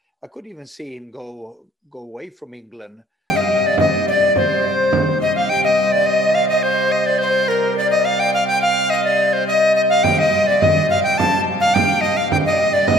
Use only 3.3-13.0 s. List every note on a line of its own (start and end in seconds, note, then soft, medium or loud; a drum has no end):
3.30 5.49 C3 medium
3.30 5.49 G3 medium
3.35 3.43 D#5 medium
3.35 3.68 D#5 medium
3.41 3.50 F5 medium
3.49 3.78 D#5 medium
3.49 frame drum soft
3.66 3.79 D5 medium
3.78 3.85 D#5 medium
3.78 4.06 D#5 medium
3.78 frame drum medium
4.07 4.39 D5 medium
4.07 4.35 D5 medium
4.07 frame drum soft
4.36 5.18 C5 medium
4.36 5.21 C5 medium
4.36 frame drum medium
4.93 frame drum medium
5.21 5.38 D#5 medium
5.21 5.35 D#5 medium
5.36 5.51 F5 medium
5.36 5.50 F5 medium
5.49 10.03 C3 medium
5.49 10.03 G3 medium
5.49 5.63 G5 medium
5.49 5.66 G5 medium
5.64 5.94 D#5 medium
5.64 5.95 D#5 medium
5.92 6.08 D5 medium
5.92 6.09 D5 medium
6.06 6.36 D#5 medium
6.35 6.48 F5 medium
6.35 6.49 F5 medium
6.48 6.64 D#5 medium
6.48 6.63 D#5 medium
6.63 6.93 C5 medium
6.63 7.17 C5 medium
6.92 7.08 D#5 medium
7.06 7.20 D5 medium
7.19 7.50 C5 medium
7.19 7.28 C5 medium
7.48 7.76 A#4 medium
7.77 7.90 D5 medium
7.77 8.08 D5 medium
7.91 8.06 D#5 medium
8.05 8.21 F5 medium
8.05 8.35 F5 medium
8.19 8.33 G5 medium
8.34 8.47 F5 medium
8.34 8.42 F5 medium
8.47 8.61 G5 medium
8.51 8.65 G5 medium
8.62 8.91 F5 medium
8.90 9.04 D#5 medium
8.90 9.21 D#5 medium
9.04 9.35 D5 medium
9.33 9.47 C5 medium
9.47 9.74 D#5 medium
9.47 9.92 D#5 medium
9.76 9.82 D#5 medium
9.89 10.05 F5 medium
10.04 12.98 C3 medium
10.04 12.98 G3 medium
10.04 10.20 G5 loud
10.04 10.23 G5 medium
10.04 frame drum medium
10.19 10.48 D#5 medium
10.19 10.49 D#5 medium
10.34 frame drum soft
10.47 10.63 D5 medium
10.47 10.65 D5 medium
10.61 10.89 D#5 medium
10.61 10.94 D#5 medium
10.61 frame drum medium
10.90 11.03 F5 medium
10.90 11.07 F5 medium
10.90 frame drum soft
11.03 11.19 G5 medium
11.03 11.18 G5 medium
11.18 11.41 A5 loud
11.18 11.45 A5 medium
11.18 frame drum medium
11.47 frame drum soft
11.60 11.76 F5 loud
11.60 11.78 F5 medium
11.74 12.02 G5 loud
11.74 12.03 G5 medium
11.74 frame drum medium
12.01 12.18 D#5 medium
12.01 12.17 D#5 medium
12.01 frame drum soft
12.17 12.31 F5 medium
12.17 12.34 F5 medium
12.31 12.37 G5 loud
12.31 12.46 G5 medium
12.31 frame drum medium
12.46 12.75 D#5 medium
12.46 12.54 D#5 medium
12.53 12.62 D5 medium
12.60 12.73 D#5 medium
12.73 12.89 D5 medium
12.73 12.87 D5 medium
12.88 12.98 D#5 medium
12.88 frame drum medium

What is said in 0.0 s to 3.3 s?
I could even see him go go away from England.